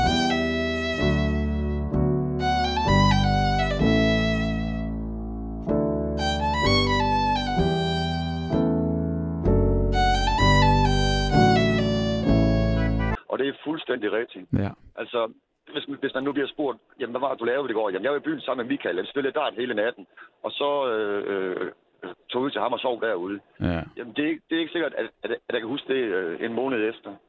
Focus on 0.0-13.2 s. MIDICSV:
0, 0, Header, 1, 5, 480
1, 0, Start_track
1, 0, Key_signature, 2, "major"
1, 0, Tempo, 470588
1, 54, Time_signature, 4, 2, 24, 8
1, 13415, End_track
2, 0, Start_track
2, 0, Title_t, "Violin"
2, 0, Program_c, 0, 40
2, 66, Note_on_c, 0, 79, 102
2, 305, Note_on_c, 0, 76, 85
2, 320, Note_off_c, 0, 79, 0
2, 1735, Note_off_c, 0, 76, 0
2, 2455, Note_on_c, 0, 78, 94
2, 2696, Note_on_c, 0, 79, 84
2, 2712, Note_off_c, 0, 78, 0
2, 2820, Note_on_c, 0, 81, 85
2, 2835, Note_off_c, 0, 79, 0
2, 2939, Note_on_c, 0, 83, 93
2, 2954, Note_off_c, 0, 81, 0
2, 3176, Note_on_c, 0, 79, 81
2, 3191, Note_off_c, 0, 83, 0
2, 3299, Note_on_c, 0, 78, 88
2, 3314, Note_off_c, 0, 79, 0
2, 3656, Note_on_c, 0, 76, 79
2, 3672, Note_off_c, 0, 78, 0
2, 3780, Note_on_c, 0, 74, 74
2, 3795, Note_off_c, 0, 76, 0
2, 3888, Note_off_c, 0, 74, 0
2, 3894, Note_on_c, 0, 76, 89
2, 4810, Note_off_c, 0, 76, 0
2, 6308, Note_on_c, 0, 79, 90
2, 6524, Note_off_c, 0, 79, 0
2, 6549, Note_on_c, 0, 81, 72
2, 6667, Note_on_c, 0, 83, 86
2, 6683, Note_off_c, 0, 81, 0
2, 6793, Note_on_c, 0, 85, 99
2, 6809, Note_off_c, 0, 83, 0
2, 7023, Note_off_c, 0, 85, 0
2, 7028, Note_on_c, 0, 83, 81
2, 7141, Note_on_c, 0, 81, 92
2, 7157, Note_off_c, 0, 83, 0
2, 7501, Note_on_c, 0, 79, 78
2, 7516, Note_off_c, 0, 81, 0
2, 7613, Note_on_c, 0, 78, 73
2, 7628, Note_off_c, 0, 79, 0
2, 7741, Note_on_c, 0, 79, 84
2, 7756, Note_off_c, 0, 78, 0
2, 8696, Note_off_c, 0, 79, 0
2, 10134, Note_on_c, 0, 78, 94
2, 10349, Note_on_c, 0, 79, 88
2, 10364, Note_off_c, 0, 78, 0
2, 10479, Note_on_c, 0, 81, 86
2, 10494, Note_off_c, 0, 79, 0
2, 10588, Note_on_c, 0, 83, 98
2, 10603, Note_off_c, 0, 81, 0
2, 10831, Note_on_c, 0, 81, 85
2, 10846, Note_off_c, 0, 83, 0
2, 11063, Note_on_c, 0, 79, 96
2, 11078, Note_off_c, 0, 81, 0
2, 11540, Note_off_c, 0, 79, 0
2, 11546, Note_on_c, 0, 78, 94
2, 11788, Note_on_c, 0, 76, 83
2, 11803, Note_off_c, 0, 78, 0
2, 12022, Note_on_c, 0, 74, 90
2, 12037, Note_off_c, 0, 76, 0
2, 12497, Note_off_c, 0, 74, 0
2, 12503, Note_on_c, 0, 73, 70
2, 13199, Note_off_c, 0, 73, 0
2, 13415, End_track
3, 0, Start_track
3, 0, Title_t, "Bandoneon"
3, 0, Program_c, 1, 23
3, 13011, Note_on_c, 1, 71, 73
3, 13016, Note_on_c, 1, 64, 61
3, 13120, Note_off_c, 1, 71, 0
3, 13123, Note_off_c, 1, 64, 0
3, 13247, Note_on_c, 1, 71, 67
3, 13254, Note_on_c, 1, 67, 52
3, 13361, Note_off_c, 1, 71, 0
3, 13365, Note_off_c, 1, 67, 0
3, 13368, Note_on_c, 1, 69, 81
3, 13381, Note_on_c, 1, 65, 62
3, 13415, Note_off_c, 1, 65, 0
3, 13415, Note_off_c, 1, 69, 0
3, 13415, End_track
4, 0, Start_track
4, 0, Title_t, "Grand piano"
4, 0, Program_c, 2, 0
4, 32, Note_on_c, 2, 52, 55
4, 47, Note_on_c, 2, 55, 50
4, 51, Note_on_c, 2, 40, 61
4, 59, Note_on_c, 2, 59, 48
4, 71, Note_on_c, 2, 67, 55
4, 960, Note_off_c, 2, 55, 0
4, 961, Note_off_c, 2, 52, 0
4, 962, Note_off_c, 2, 40, 0
4, 966, Note_off_c, 2, 59, 0
4, 972, Note_off_c, 2, 67, 0
4, 999, Note_on_c, 2, 50, 58
4, 1010, Note_on_c, 2, 54, 51
4, 1016, Note_on_c, 2, 38, 63
4, 1023, Note_on_c, 2, 57, 54
4, 1038, Note_on_c, 2, 66, 59
4, 1920, Note_off_c, 2, 54, 0
4, 1921, Note_off_c, 2, 50, 0
4, 1923, Note_off_c, 2, 38, 0
4, 1926, Note_off_c, 2, 57, 0
4, 1934, Note_off_c, 2, 66, 0
4, 1954, Note_on_c, 2, 50, 59
4, 1964, Note_on_c, 2, 54, 49
4, 1973, Note_on_c, 2, 38, 63
4, 1982, Note_on_c, 2, 59, 44
4, 1994, Note_on_c, 2, 66, 61
4, 2877, Note_off_c, 2, 54, 0
4, 2881, Note_off_c, 2, 38, 0
4, 2882, Note_off_c, 2, 50, 0
4, 2886, Note_off_c, 2, 59, 0
4, 2892, Note_off_c, 2, 66, 0
4, 2905, Note_on_c, 2, 50, 56
4, 2918, Note_on_c, 2, 55, 53
4, 2924, Note_on_c, 2, 31, 67
4, 2924, Note_on_c, 2, 43, 67
4, 2932, Note_on_c, 2, 59, 47
4, 2945, Note_on_c, 2, 67, 61
4, 3826, Note_off_c, 2, 50, 0
4, 3833, Note_off_c, 2, 55, 0
4, 3836, Note_off_c, 2, 31, 0
4, 3836, Note_off_c, 2, 43, 0
4, 3840, Note_off_c, 2, 59, 0
4, 3846, Note_off_c, 2, 67, 0
4, 3866, Note_on_c, 2, 52, 52
4, 3876, Note_on_c, 2, 57, 48
4, 3884, Note_on_c, 2, 45, 65
4, 3885, Note_on_c, 2, 33, 62
4, 3889, Note_on_c, 2, 61, 51
4, 3907, Note_on_c, 2, 69, 58
4, 5704, Note_off_c, 2, 52, 0
4, 5710, Note_off_c, 2, 57, 0
4, 5713, Note_off_c, 2, 45, 0
4, 5714, Note_off_c, 2, 33, 0
4, 5716, Note_off_c, 2, 61, 0
4, 5725, Note_off_c, 2, 69, 0
4, 5779, Note_on_c, 2, 52, 57
4, 5794, Note_on_c, 2, 57, 49
4, 5798, Note_on_c, 2, 50, 66
4, 5803, Note_on_c, 2, 38, 59
4, 5807, Note_on_c, 2, 62, 48
4, 5820, Note_on_c, 2, 69, 59
4, 6709, Note_off_c, 2, 52, 0
4, 6716, Note_off_c, 2, 57, 0
4, 6719, Note_off_c, 2, 50, 0
4, 6721, Note_off_c, 2, 38, 0
4, 6723, Note_off_c, 2, 62, 0
4, 6730, Note_off_c, 2, 69, 0
4, 6749, Note_on_c, 2, 50, 56
4, 6762, Note_on_c, 2, 55, 48
4, 6766, Note_on_c, 2, 31, 63
4, 6772, Note_on_c, 2, 43, 63
4, 6776, Note_on_c, 2, 59, 52
4, 6788, Note_on_c, 2, 67, 60
4, 7673, Note_off_c, 2, 50, 0
4, 7679, Note_off_c, 2, 55, 0
4, 7681, Note_off_c, 2, 31, 0
4, 7684, Note_off_c, 2, 43, 0
4, 7686, Note_off_c, 2, 59, 0
4, 7692, Note_off_c, 2, 67, 0
4, 7709, Note_on_c, 2, 52, 51
4, 7724, Note_off_c, 2, 52, 0
4, 7724, Note_on_c, 2, 55, 46
4, 7729, Note_on_c, 2, 40, 62
4, 7733, Note_on_c, 2, 52, 61
4, 7743, Note_on_c, 2, 59, 49
4, 7749, Note_on_c, 2, 67, 59
4, 8640, Note_off_c, 2, 55, 0
4, 8642, Note_off_c, 2, 40, 0
4, 8644, Note_off_c, 2, 52, 0
4, 8649, Note_off_c, 2, 59, 0
4, 8652, Note_off_c, 2, 67, 0
4, 8671, Note_on_c, 2, 52, 65
4, 8682, Note_on_c, 2, 57, 53
4, 8693, Note_on_c, 2, 40, 67
4, 8698, Note_on_c, 2, 61, 56
4, 8713, Note_on_c, 2, 69, 63
4, 9597, Note_off_c, 2, 57, 0
4, 9600, Note_off_c, 2, 52, 0
4, 9602, Note_off_c, 2, 40, 0
4, 9605, Note_off_c, 2, 61, 0
4, 9612, Note_off_c, 2, 69, 0
4, 9623, Note_on_c, 2, 54, 59
4, 9636, Note_on_c, 2, 57, 49
4, 9638, Note_off_c, 2, 54, 0
4, 9639, Note_on_c, 2, 42, 62
4, 9644, Note_on_c, 2, 54, 67
4, 9650, Note_on_c, 2, 62, 49
4, 9664, Note_on_c, 2, 69, 65
4, 10552, Note_off_c, 2, 57, 0
4, 10554, Note_off_c, 2, 42, 0
4, 10556, Note_off_c, 2, 54, 0
4, 10559, Note_off_c, 2, 62, 0
4, 10566, Note_off_c, 2, 69, 0
4, 10590, Note_on_c, 2, 50, 60
4, 10601, Note_on_c, 2, 55, 52
4, 10608, Note_on_c, 2, 43, 70
4, 10612, Note_on_c, 2, 31, 65
4, 10614, Note_on_c, 2, 59, 52
4, 10631, Note_on_c, 2, 67, 64
4, 11509, Note_off_c, 2, 50, 0
4, 11514, Note_off_c, 2, 55, 0
4, 11518, Note_off_c, 2, 43, 0
4, 11519, Note_off_c, 2, 31, 0
4, 11520, Note_off_c, 2, 59, 0
4, 11529, Note_off_c, 2, 67, 0
4, 11545, Note_on_c, 2, 50, 57
4, 11559, Note_on_c, 2, 54, 50
4, 11566, Note_on_c, 2, 45, 64
4, 11567, Note_on_c, 2, 33, 64
4, 11572, Note_on_c, 2, 57, 51
4, 11588, Note_on_c, 2, 66, 58
4, 12468, Note_off_c, 2, 50, 0
4, 12475, Note_off_c, 2, 54, 0
4, 12479, Note_off_c, 2, 45, 0
4, 12480, Note_off_c, 2, 33, 0
4, 12482, Note_off_c, 2, 57, 0
4, 12490, Note_off_c, 2, 66, 0
4, 12496, Note_on_c, 2, 49, 58
4, 12512, Note_on_c, 2, 52, 50
4, 12515, Note_on_c, 2, 33, 61
4, 12517, Note_on_c, 2, 45, 63
4, 12524, Note_on_c, 2, 57, 50
4, 12539, Note_on_c, 2, 64, 61
4, 13415, Note_off_c, 2, 33, 0
4, 13415, Note_off_c, 2, 45, 0
4, 13415, Note_off_c, 2, 49, 0
4, 13415, Note_off_c, 2, 52, 0
4, 13415, Note_off_c, 2, 57, 0
4, 13415, Note_off_c, 2, 64, 0
4, 13415, End_track
5, 0, Start_track
5, 0, Title_t, "Upright bass"
5, 0, Program_c, 3, 32
5, 59, Note_on_c, 3, 40, 73
5, 966, Note_off_c, 3, 40, 0
5, 1017, Note_on_c, 3, 38, 73
5, 1923, Note_off_c, 3, 38, 0
5, 1976, Note_on_c, 3, 38, 69
5, 2883, Note_off_c, 3, 38, 0
5, 2932, Note_on_c, 3, 31, 75
5, 3840, Note_off_c, 3, 31, 0
5, 3883, Note_on_c, 3, 33, 69
5, 5713, Note_off_c, 3, 33, 0
5, 5802, Note_on_c, 3, 38, 70
5, 6721, Note_off_c, 3, 38, 0
5, 6775, Note_on_c, 3, 31, 76
5, 7686, Note_off_c, 3, 31, 0
5, 7743, Note_on_c, 3, 40, 70
5, 8649, Note_off_c, 3, 40, 0
5, 8693, Note_on_c, 3, 40, 73
5, 9602, Note_off_c, 3, 40, 0
5, 9642, Note_on_c, 3, 30, 73
5, 10555, Note_off_c, 3, 30, 0
5, 10607, Note_on_c, 3, 31, 75
5, 11517, Note_off_c, 3, 31, 0
5, 11566, Note_on_c, 3, 33, 75
5, 12479, Note_off_c, 3, 33, 0
5, 12532, Note_on_c, 3, 33, 76
5, 13415, Note_off_c, 3, 33, 0
5, 13415, End_track
0, 0, End_of_file